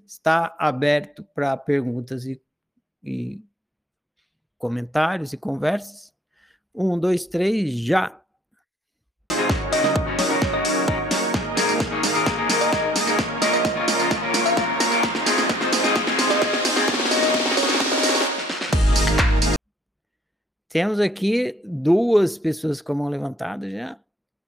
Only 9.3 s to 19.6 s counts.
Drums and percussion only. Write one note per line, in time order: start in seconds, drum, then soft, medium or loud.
9.49 kick loud
9.49 snare medium
9.73 open hi-hat loud
9.84 snare medium
9.96 kick loud
10.19 snare medium
10.19 open hi-hat medium
10.42 kick loud
10.42 snare medium
10.65 open hi-hat loud
10.88 kick loud
11.11 snare medium
11.11 open hi-hat medium
11.34 kick loud
11.34 snare medium
11.34 tambourine soft
11.57 snare medium
11.57 open hi-hat loud
11.57 tambourine medium
11.69 tambourine soft
11.80 kick loud
11.80 snare medium
11.80 tambourine soft
12.03 snare medium
12.03 open hi-hat medium
12.03 tambourine medium
12.15 tambourine soft
12.26 kick loud
12.26 snare medium
12.26 tambourine soft
12.49 snare medium
12.49 open hi-hat loud
12.49 tambourine medium
12.61 tambourine soft
12.73 kick loud
12.73 snare medium
12.73 tambourine soft
12.96 snare medium
12.96 open hi-hat medium
12.96 tambourine medium
13.07 tambourine soft
13.19 kick loud
13.19 snare medium
13.19 tambourine soft
13.42 snare medium
13.42 open hi-hat loud
13.42 tambourine medium
13.53 tambourine soft
13.65 kick loud
13.65 snare medium
13.65 tambourine soft
13.88 snare medium
13.88 open hi-hat medium
13.88 tambourine medium
13.99 tambourine soft
14.11 kick loud
14.11 snare medium
14.11 tambourine soft
14.34 snare medium
14.34 open hi-hat loud
14.34 tambourine medium
14.46 tambourine soft
14.57 kick loud
14.57 snare medium
14.57 tambourine soft
14.80 snare loud
14.80 open hi-hat medium
14.80 tambourine medium
14.92 tambourine soft
15.03 kick loud
15.03 snare medium
15.03 tambourine soft
15.15 snare medium
15.26 snare medium
15.26 open hi-hat loud
15.26 tambourine medium
15.38 snare medium
15.38 tambourine soft
15.49 kick loud
15.49 snare medium
15.49 tambourine soft
15.61 snare medium
15.73 snare loud
15.73 open hi-hat medium
15.73 tambourine medium
15.84 snare medium
15.84 tambourine soft
15.96 kick loud
15.96 snare loud
15.96 tambourine soft
16.07 snare medium
16.19 snare loud
16.19 open hi-hat loud
16.19 tambourine medium
16.30 snare medium
16.30 tambourine soft
16.42 kick loud
16.42 snare loud
16.42 tambourine soft
16.53 snare medium
16.65 snare loud
16.65 open hi-hat medium
16.65 tambourine medium
16.76 snare medium
16.76 tambourine soft
16.88 kick loud
16.88 snare loud
16.88 tambourine soft
16.94 snare medium
17.00 snare medium
17.05 snare medium
17.11 snare loud
17.11 open hi-hat loud
17.11 tambourine medium
17.17 snare medium
17.23 snare medium
17.23 tambourine soft
17.28 snare medium
17.34 kick loud
17.34 snare loud
17.34 tambourine soft
17.40 snare medium
17.46 snare medium
17.51 snare medium
17.57 snare loud
17.57 open hi-hat medium
17.57 tambourine medium
17.63 snare medium
17.69 snare medium
17.69 tambourine soft
17.74 snare medium
17.80 kick loud
17.80 snare loud
17.80 tambourine soft
17.86 snare loud
17.92 snare loud
17.98 snare medium
18.03 snare loud
18.03 open hi-hat loud
18.03 tambourine medium
18.09 snare loud
18.15 snare medium
18.15 tambourine soft
18.21 snare medium
18.38 snare medium
18.50 snare medium
18.61 snare medium
18.73 kick loud
18.73 crash loud
18.73 tambourine soft
18.96 open hi-hat loud
18.96 tambourine medium
19.07 finger snap medium
19.07 tambourine soft
19.19 kick loud
19.19 clap loud
19.19 tambourine soft
19.42 open hi-hat loud
19.42 tambourine medium